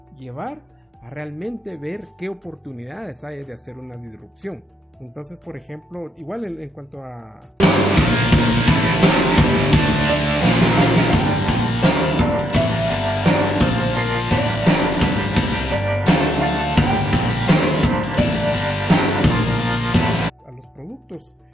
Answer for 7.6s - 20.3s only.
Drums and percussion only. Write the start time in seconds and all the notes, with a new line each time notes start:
7.63 snare, crash
7.97 kick, crash
8.32 kick, crash
8.68 kick, snare, crash
9.02 snare, crash
9.38 kick, crash
9.56 snare
9.73 kick, crash
10.09 crash
10.44 snare
10.61 snare
10.78 snare
10.96 snare
11.13 kick, open hi-hat
11.48 kick, open hi-hat
11.83 snare, open hi-hat
12.19 kick, open hi-hat
12.55 kick, open hi-hat
12.90 open hi-hat
13.25 snare, open hi-hat
13.61 kick, open hi-hat
13.96 open hi-hat
14.31 kick, open hi-hat
14.66 snare, open hi-hat
15.01 kick, open hi-hat
15.36 kick, open hi-hat
15.72 open hi-hat
16.08 snare, open hi-hat
16.43 open hi-hat
16.78 kick, open hi-hat
17.13 kick, open hi-hat
17.49 snare, open hi-hat
17.83 kick, open hi-hat
18.18 kick, open hi-hat
18.54 open hi-hat
18.90 snare, open hi-hat
19.24 kick, open hi-hat
19.59 open hi-hat
19.94 kick, open hi-hat
20.12 snare